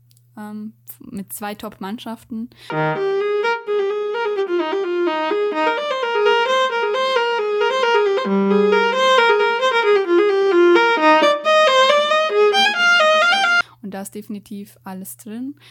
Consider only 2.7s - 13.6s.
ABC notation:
X:1
M:12/8
L:1/16
Q:3/8=89
K:Bbmix
V:1 name="Viola"
E,2 G2 A2 B2 A G A2 B A G F E G F2 E2 A2 | E B d c B A B2 c2 B A c2 B2 A2 B c B A G c | G,2 A2 B2 c2 B A B2 c B A G F A G2 F2 B2 | [K:Eb] E2 d2 e2 c2 d2 e2 A2 g a f2 e2 f g f2 |]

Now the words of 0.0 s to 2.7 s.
ähm, mit zwei Top-Mannschaften